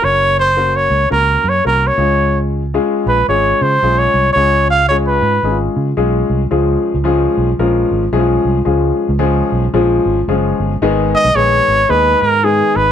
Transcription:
0.02 0.86 F#1 loud
0.02 0.47 A#3 medium
0.02 0.46 C#4 medium
0.02 0.46 F#4 medium
0.02 0.46 A#4 medium
0.02 0.39 C#5 loud
0.40 0.77 C5 loud
0.56 1.01 A#3 medium
0.56 1.00 C#4 medium
0.56 1.01 F#4 medium
0.56 1.01 A#4 medium
0.76 1.11 C#5 medium
0.90 1.06 C#2 medium
1.10 1.36 C#2 loud
1.10 1.55 A#3 medium
1.10 1.55 C#4 medium
1.10 1.55 F#4 medium
1.10 1.55 A#4 medium
1.10 1.51 A#4 loud
1.44 1.60 F#2 medium
1.49 1.66 C#5 loud
1.65 1.90 C2 medium
1.65 1.98 A#3 medium
1.65 1.97 C#4 medium
1.65 1.98 F#4 medium
1.65 1.98 A#4 medium
1.65 1.89 A#4 medium
1.87 2.40 C#5 medium
1.98 2.77 C#2 medium
1.98 2.61 G#3 medium
1.98 2.61 C#4 medium
1.98 2.61 F4 medium
1.98 2.61 G#4 medium
2.74 3.18 G#3 loud
2.74 3.17 C#4 medium
2.74 3.18 F4 medium
2.74 3.18 G#4 loud
3.06 3.22 A#1 loud
3.06 3.27 B4 medium
3.28 3.52 G#1 medium
3.28 3.72 G#3 medium
3.28 3.72 C#4 medium
3.28 3.72 F4 medium
3.28 3.72 G#4 medium
3.28 3.64 C#5 medium
3.62 3.77 C#3 loud
3.62 4.00 C5 medium
3.83 4.06 B1 medium
3.83 4.26 G#3 medium
3.83 4.26 C#4 medium
3.83 4.26 F4 medium
3.83 4.26 G#4 medium
3.98 4.32 C#5 loud
4.14 4.30 C2 medium
4.33 5.19 C#2 loud
4.33 4.79 G#3 medium
4.33 4.80 C#4 medium
4.33 4.80 F4 medium
4.33 4.80 G#4 medium
4.33 4.68 C#5 loud
4.70 4.88 F5 loud
4.89 5.34 G#3 medium
4.89 5.34 C#4 medium
4.89 5.34 F4 medium
4.89 5.33 G#4 medium
4.89 4.97 C#5 medium
5.07 5.58 B4 medium
5.22 5.38 G#2 loud
5.43 5.67 G#1 loud
5.43 5.87 G#3 medium
5.43 5.87 C#4 medium
5.43 5.52 D#4 medium
5.43 5.88 G#4 medium
5.51 5.91 F4 medium
5.77 5.92 C#3 medium
5.97 6.21 B1 loud
5.97 6.41 G#3 loud
5.97 6.41 C#4 medium
5.97 6.41 F4 medium
5.97 6.41 G#4 loud
6.30 6.46 C2 medium
6.51 6.75 C#2 medium
6.51 6.95 F3 medium
6.51 6.95 G#3 medium
6.51 6.95 C#4 medium
6.51 6.95 F4 medium
6.51 6.95 G#4 medium
6.94 7.26 C#2 medium
7.04 7.48 F3 loud
7.04 7.49 G#3 medium
7.04 7.49 C#4 medium
7.04 7.48 F4 medium
7.04 7.49 G#4 loud
7.37 7.53 B1 medium
7.59 7.83 A#1 medium
7.59 8.03 F3 medium
7.59 8.03 G#3 medium
7.59 8.03 C#4 medium
7.59 8.03 F4 medium
7.59 8.03 A#4 medium
7.91 8.07 G#1 medium
8.13 8.37 B1 medium
8.13 8.56 F3 loud
8.13 8.56 G#3 medium
8.13 8.56 C#4 medium
8.13 8.21 E4 medium
8.13 8.56 G#4 loud
8.20 8.60 F4 medium
8.45 8.61 C2 medium
8.65 8.90 C#2 medium
8.65 9.10 F3 medium
8.65 9.09 G#3 medium
8.65 9.09 C#4 medium
8.65 9.10 F4 medium
8.65 9.09 G#4 medium
9.09 9.41 C#2 loud
9.19 9.63 F3 loud
9.19 9.63 G#3 medium
9.19 9.63 C#4 medium
9.19 9.63 F4 medium
9.19 9.63 G#4 loud
9.52 9.68 B1 loud
9.73 9.98 A#1 loud
9.73 10.18 F3 loud
9.73 10.17 G#3 medium
9.73 10.18 C#4 medium
9.73 10.18 F4 medium
9.73 10.18 G#4 loud
10.06 10.22 G#1 medium
10.28 10.52 F#1 loud
10.28 10.72 F3 medium
10.28 10.72 G#3 medium
10.28 10.72 C#4 medium
10.28 10.72 F4 medium
10.28 10.72 G#4 loud
10.60 10.76 G1 medium
10.82 11.13 G#1 loud
10.82 11.26 D#3 loud
10.82 11.26 G#3 loud
10.82 11.25 B3 loud
10.82 11.25 D#4 loud
10.82 11.26 G#4 loud
11.15 11.37 D#5 loud
11.25 11.33 B1 loud
11.35 11.59 A#1 loud
11.35 11.79 D#3 medium
11.35 11.79 G#3 medium
11.35 11.79 B3 medium
11.35 11.79 D#4 medium
11.35 11.79 G#4 medium
11.35 11.91 C#5 loud
11.68 11.84 G#1 medium
11.89 12.14 D#2 loud
11.89 12.33 D#3 medium
11.89 12.33 G#3 medium
11.89 12.33 B3 medium
11.89 12.33 D#4 medium
11.89 12.33 G#4 medium
11.89 12.23 B4 medium
12.22 12.62 G#2 loud
12.22 12.46 A#4 medium
12.44 12.87 D#3 medium
12.44 12.87 G#3 medium
12.44 12.87 B3 medium
12.44 12.87 D#4 medium
12.44 12.78 G#4 medium
12.44 12.87 G#4 medium
12.76 12.91 G#1 medium
12.76 12.91 B4 loud

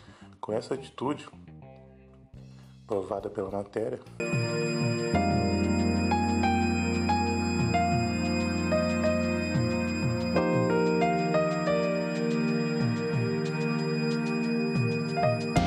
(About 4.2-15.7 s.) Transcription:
4.20 5.09 D#3 medium
4.20 5.09 F3 medium
4.20 5.09 A#3 medium
4.20 5.10 A#3 medium
4.20 5.10 D4 medium
4.20 5.10 D#4 medium
4.20 10.31 F4 medium
4.20 5.11 G4 medium
4.20 7.70 A#4 medium
4.20 5.09 D5 medium
4.20 15.58 D#7 medium
4.33 mid tom medium
4.33 cabasa medium
4.49 cabasa medium
4.66 cabasa soft
4.81 mid tom soft
4.98 cabasa medium
5.13 10.31 F2 medium
5.13 10.31 F3 medium
5.13 10.33 G3 medium
5.13 10.32 G#3 medium
5.13 10.31 A#3 medium
5.13 10.32 A#3 medium
5.13 10.32 C4 medium
5.13 10.31 D#4 medium
5.13 10.33 D#4 medium
5.13 6.15 F5 medium
5.13 cabasa soft
5.31 mid tom medium
5.31 cabasa soft
5.63 cabasa medium
5.79 cabasa soft
5.96 cabasa soft
6.11 6.45 G#5 medium
6.29 cabasa medium
6.43 7.05 G5 loud
6.43 cabasa soft
6.61 cabasa soft
6.94 cabasa medium
7.09 7.76 G#5 medium
7.09 cabasa soft
7.26 cabasa soft
7.59 mid tom medium
7.59 cabasa medium
7.74 10.32 C5 medium
7.74 8.68 F5 medium
7.74 cabasa soft
7.92 mid tom medium
7.92 cabasa soft
8.25 cabasa medium
8.40 cabasa soft
8.57 cabasa soft
8.72 9.02 D#5 medium
8.89 cabasa medium
9.04 9.98 D#5 medium
9.04 cabasa soft
9.23 cabasa soft
9.54 mid tom medium
9.54 cabasa medium
9.70 cabasa soft
9.87 cabasa soft
10.03 mid tom medium
10.20 cabasa medium
10.34 15.53 D#3 medium
10.34 15.53 F3 medium
10.34 15.53 A#3 medium
10.34 15.54 D#4 medium
10.34 15.53 G4 medium
10.34 15.55 G4 medium
10.34 15.53 A#4 medium
10.34 10.66 C5 medium
10.34 cabasa soft
10.53 mid tom medium
10.53 cabasa soft
10.70 11.02 A#4 medium
10.86 cabasa medium
11.01 11.31 F5 medium
11.01 cabasa soft
11.18 cabasa soft
11.34 11.67 D#5 medium
11.51 cabasa medium
11.66 14.88 D5 medium
11.66 cabasa soft
11.83 cabasa soft
12.15 cabasa medium
12.31 cabasa soft
12.48 cabasa soft
12.80 mid tom medium
12.80 cabasa medium
12.96 cabasa soft
13.13 mid tom medium
13.13 cabasa soft
13.46 cabasa medium
13.61 cabasa soft
13.78 cabasa soft
14.11 cabasa medium
14.26 cabasa soft
14.43 cabasa soft
14.75 mid tom medium
14.75 cabasa medium
14.91 cabasa soft
15.08 cabasa soft
15.17 15.24 F5 medium
15.23 15.31 D#5 medium
15.23 mid tom medium
15.41 cabasa medium
15.56 15.67 F2 loud
15.56 15.67 D#3 medium
15.56 15.67 G#3 medium
15.56 15.67 A#3 medium
15.56 15.67 C4 medium
15.56 15.67 D#4 medium
15.56 15.67 G4 medium
15.56 15.67 A#4 medium
15.56 15.67 F5 medium
15.56 kick loud
15.56 closed hi-hat soft
15.56 downlifter medium
15.56 cabasa soft

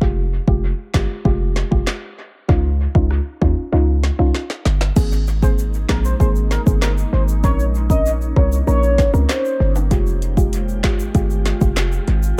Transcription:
0.01 0.40 F1 loud
0.01 0.22 G#3 loud
0.01 0.22 F4 medium
0.01 0.22 G4 loud
0.01 kick loud
0.48 0.73 F1 loud
0.48 0.68 G#3 medium
0.48 0.69 F4 medium
0.48 0.69 G4 medium
0.48 kick medium
0.94 1.07 G1 medium
0.94 1.15 G#3 medium
0.94 1.15 F4 medium
0.94 1.15 G4 medium
0.94 kick medium
0.94 snare loud
0.94 clap medium
1.25 1.63 F1 loud
1.25 1.68 G#3 medium
1.25 1.68 F4 medium
1.25 1.68 G4 loud
1.25 kick medium
1.56 snare medium
1.71 1.84 F1 medium
1.71 1.92 G#3 medium
1.71 1.92 F4 medium
1.71 1.92 G4 medium
1.71 kick loud
1.87 snare loud
1.87 clap medium
2.48 2.87 C#2 loud
2.48 2.69 C#4 loud
2.48 2.69 D#4 medium
2.48 2.70 F4 loud
2.48 kick loud
2.95 3.21 C#2 loud
2.95 3.16 C#4 medium
2.95 3.16 D#4 medium
2.95 3.16 F4 medium
2.95 kick medium
3.11 cross-stick medium
3.41 3.54 D#2 loud
3.41 3.62 C#4 medium
3.41 3.62 D#4 medium
3.41 3.62 F4 medium
3.41 kick medium
3.72 4.11 C#2 medium
3.72 4.15 C#4 medium
3.72 4.15 D#4 medium
3.72 4.15 F4 loud
4.03 snare medium
4.19 4.32 C2 medium
4.19 4.40 C#4 medium
4.19 4.40 D#4 medium
4.19 4.40 F4 medium
4.35 snare medium
4.50 snare medium
4.65 4.91 G1 medium
4.65 snare medium
4.81 snare medium
4.96 5.85 G#1 loud
4.96 7.41 G#3 medium
4.96 5.17 A#3 loud
4.96 7.41 A#3 medium
4.96 5.17 C4 medium
4.96 9.87 D#4 medium
4.96 5.17 G#4 loud
4.96 kick loud
4.96 crash medium
4.96 shaker medium
5.12 shaker medium
5.27 shaker medium
5.42 5.63 A#3 medium
5.42 5.63 C4 medium
5.42 5.64 G#4 medium
5.42 5.53 C5 medium
5.42 kick medium
5.42 shaker medium
5.59 shaker medium
5.74 shaker soft
5.89 6.15 A#1 medium
5.89 6.10 A#3 medium
5.89 6.10 C4 medium
5.89 6.10 G#4 medium
5.89 6.00 A#4 medium
5.89 kick medium
5.89 snare loud
5.89 clap medium
6.04 6.15 C5 medium
6.04 shaker medium
6.20 6.58 G#1 loud
6.20 6.62 A#3 loud
6.20 6.63 C4 medium
6.20 6.63 G#4 loud
6.20 6.30 C5 medium
6.20 kick medium
6.20 shaker medium
6.36 shaker soft
6.51 6.61 A#4 medium
6.51 snare medium
6.51 shaker soft
6.66 7.05 G1 medium
6.66 6.87 A#3 medium
6.66 6.87 C4 medium
6.66 6.87 G#4 medium
6.66 kick loud
6.66 shaker medium
6.82 6.92 A#4 medium
6.82 snare loud
6.82 clap loud
6.82 shaker medium
6.98 shaker soft
7.13 7.45 G#1 medium
7.13 7.23 C5 medium
7.28 shaker medium
7.43 8.33 A#1 loud
7.43 9.89 A#3 medium
7.43 7.64 C4 loud
7.43 9.89 C#4 medium
7.43 7.64 C#4 medium
7.43 7.65 A#4 loud
7.43 7.65 C#5 loud
7.43 kick loud
7.43 shaker medium
7.60 shaker medium
7.75 shaker medium
7.90 8.11 C4 medium
7.90 8.11 C#4 medium
7.90 8.11 A#4 medium
7.90 8.11 D#5 medium
7.90 kick medium
7.90 shaker medium
8.06 shaker medium
8.21 shaker soft
8.36 8.62 C2 loud
8.36 8.57 C4 medium
8.36 8.57 C#4 medium
8.36 8.57 A#4 medium
8.36 8.58 C#5 medium
8.36 kick medium
8.52 shaker medium
8.67 9.06 A#1 loud
8.67 9.10 A#3 medium
8.67 9.10 C#4 medium
8.67 9.10 A#4 loud
8.67 9.11 C#5 loud
8.67 shaker medium
8.83 shaker soft
8.98 kick medium
8.98 snare medium
8.98 high timbale medium
8.98 shaker soft
9.13 9.26 C#2 medium
9.13 9.34 C4 medium
9.13 9.34 C#4 medium
9.13 9.35 A#4 medium
9.13 shaker medium
9.29 9.73 C5 medium
9.29 snare loud
9.29 clap loud
9.29 shaker medium
9.45 shaker soft
9.60 9.93 G1 medium
9.76 high timbale medium
9.76 shaker medium
9.91 10.85 F1 loud
9.91 10.12 G#3 medium
9.91 12.36 G#3 medium
9.91 12.40 F4 medium
9.91 10.12 F4 medium
9.91 12.36 G4 medium
9.91 10.12 G4 loud
9.91 kick loud
9.91 closed hi-hat medium
9.91 shaker medium
10.07 shaker medium
10.22 closed hi-hat soft
10.22 shaker medium
10.37 10.58 G#3 medium
10.37 10.58 F4 medium
10.37 10.58 G4 medium
10.37 kick medium
10.37 shaker medium
10.53 closed hi-hat medium
10.53 shaker medium
10.69 shaker soft
10.83 11.09 G#1 medium
10.83 11.04 G#3 medium
10.83 11.05 F4 medium
10.83 11.05 G4 medium
10.83 kick medium
10.83 snare loud
10.83 clap medium
10.83 closed hi-hat medium
10.99 shaker medium
11.14 11.53 G1 loud
11.14 11.57 G#3 loud
11.14 11.57 F4 medium
11.14 11.58 G4 loud
11.14 kick medium
11.14 closed hi-hat medium
11.14 shaker medium
11.30 shaker medium
11.45 snare medium
11.45 closed hi-hat medium
11.45 shaker soft
11.61 11.99 F1 medium
11.61 11.82 G#3 medium
11.61 11.82 F4 medium
11.61 11.82 G4 medium
11.61 kick loud
11.61 shaker medium
11.76 snare loud
11.76 clap medium
11.76 closed hi-hat medium
11.76 shaker medium
11.92 shaker soft
12.08 12.33 G#1 medium
12.08 closed hi-hat soft
12.23 shaker medium

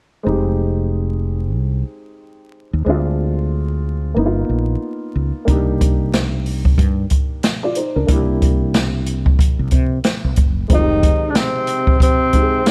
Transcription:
0.23 1.56 F1 medium
0.23 2.81 G#3 medium
0.23 2.82 C4 medium
0.23 2.83 D#4 medium
0.28 2.84 G4 medium
1.56 1.82 C2 medium
2.73 2.84 D#2 medium
2.85 4.13 D2 medium
2.85 4.14 G#3 medium
2.85 4.14 C4 medium
2.85 4.15 D4 medium
2.90 4.16 F4 medium
4.14 4.43 G1 medium
4.14 5.43 A#3 medium
4.14 5.45 B3 medium
4.14 5.45 D#4 medium
4.19 4.26 E4 medium
4.26 5.50 F4 medium
4.49 4.75 A#1 medium
5.15 5.31 C#2 medium
5.45 6.74 C2 medium
5.45 8.03 A#3 medium
5.45 7.39 D4 medium
5.45 7.40 D#4 medium
5.45 kick medium
5.45 closed hi-hat medium
5.50 7.41 G4 medium
5.81 kick medium
5.81 closed hi-hat medium
6.13 snare medium
6.13 closed hi-hat medium
6.46 open hi-hat soft
6.65 kick medium
6.78 7.04 G2 medium
6.78 kick medium
6.78 closed hi-hat medium
7.10 kick medium
7.10 closed hi-hat medium
7.43 snare medium
7.43 closed hi-hat medium
7.63 7.76 F4 soft
7.63 7.76 D5 medium
7.75 7.95 D#4 soft
7.75 7.94 C5 soft
7.75 closed hi-hat medium
7.96 8.06 C#2 medium
7.96 8.07 D4 soft
7.96 8.26 A#4 medium
8.07 9.35 C2 loud
8.07 10.65 A#3 medium
8.07 10.66 D4 medium
8.07 10.66 E4 medium
8.07 kick medium
8.07 closed hi-hat medium
8.12 10.67 G4 medium
8.42 kick medium
8.42 closed hi-hat medium
8.74 snare medium
8.74 closed hi-hat medium
9.06 closed hi-hat medium
9.26 kick medium
9.39 kick loud
9.39 closed hi-hat medium
9.59 9.69 C2 medium
9.71 9.98 C3 medium
9.71 kick medium
9.71 closed hi-hat medium
10.04 snare medium
10.04 closed hi-hat medium
10.24 10.38 C2 medium
10.36 10.63 F#1 medium
10.36 kick medium
10.36 closed hi-hat medium
10.68 11.11 F1 medium
10.68 11.29 D#3 medium
10.68 12.28 G#3 medium
10.68 12.29 C4 medium
10.68 12.30 D#4 medium
10.68 kick medium
10.68 closed hi-hat medium
10.73 11.32 D#4 medium
10.73 10.79 F4 medium
10.79 12.33 G4 medium
11.03 kick medium
11.03 closed hi-hat medium
11.28 11.37 D3 soft
11.28 11.39 D4 medium
11.35 11.99 C3 medium
11.35 12.01 C4 medium
11.35 snare loud
11.35 closed hi-hat medium
11.67 closed hi-hat medium
11.87 kick medium
12.00 12.67 C3 medium
12.00 12.70 C4 medium
12.00 kick loud
12.00 closed hi-hat medium
12.32 12.70 G#3 soft
12.32 12.70 C4 soft
12.32 12.70 D#4 soft
12.32 12.41 G4 soft
12.32 kick medium
12.32 closed hi-hat medium
12.42 12.70 G#4 soft
12.65 12.70 D#3 medium
12.65 snare loud
12.65 closed hi-hat medium

